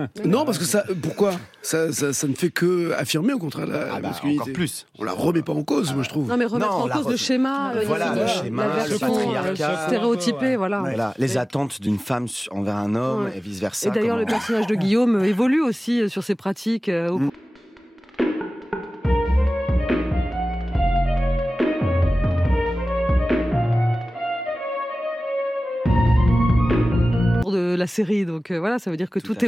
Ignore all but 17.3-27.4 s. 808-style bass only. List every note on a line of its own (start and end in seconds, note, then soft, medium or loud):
19.05 19.27 A#1 loud
19.26 19.46 C#2 loud
19.69 20.09 A#1 loud
20.11 20.72 A#1 loud
20.75 21.36 F1 loud
21.81 22.02 F2 loud
22.03 22.23 F1 loud
22.24 22.44 F2 loud
22.45 23.06 A#1 loud
23.09 23.50 A#1 loud
23.51 23.92 A#2 loud
25.86 26.08 A#1 loud
26.07 26.27 C#2 loud
26.49 26.90 A#1 loud
26.92 27.43 A#1 loud